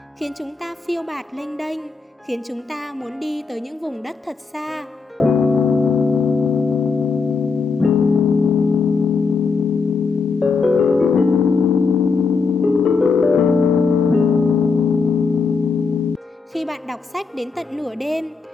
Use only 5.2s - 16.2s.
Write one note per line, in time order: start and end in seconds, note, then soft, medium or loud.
5.20 7.77 D3 medium
5.20 7.78 A3 medium
5.20 7.78 B3 medium
5.20 5.43 B4 medium
5.20 5.42 E5 medium
5.25 7.79 C#4 medium
5.25 7.79 F#4 medium
7.80 10.73 E3 medium
7.80 10.74 G#3 medium
7.80 10.37 B3 medium
7.80 10.38 C#4 medium
7.85 10.38 G#4 medium
10.42 10.62 G#4 soft
10.42 10.62 C#5 medium
10.63 10.78 F#4 medium
10.63 10.77 B4 medium
10.79 10.99 C#4 medium
10.79 10.99 G#4 medium
11.00 11.13 B3 medium
11.00 11.35 E4 medium
11.14 13.32 F#3 medium
11.14 13.33 B3 medium
11.14 12.60 C#4 medium
11.14 12.61 D4 medium
11.18 12.62 A4 medium
12.64 12.84 D4 soft
12.64 12.84 G#4 medium
12.85 13.00 E4 medium
12.85 13.00 A4 medium
13.01 13.21 F#4 medium
13.01 13.21 B4 medium
13.23 13.38 A4 medium
13.23 13.57 D5 medium
13.37 14.11 F3 medium
13.37 14.11 A#3 medium
13.37 14.12 C4 medium
13.37 14.12 D4 medium
13.37 14.12 A4 medium
14.10 16.16 E3 medium
14.10 16.16 A3 medium
14.10 16.16 B3 medium
14.10 16.16 C#4 medium
14.14 16.16 G#4 medium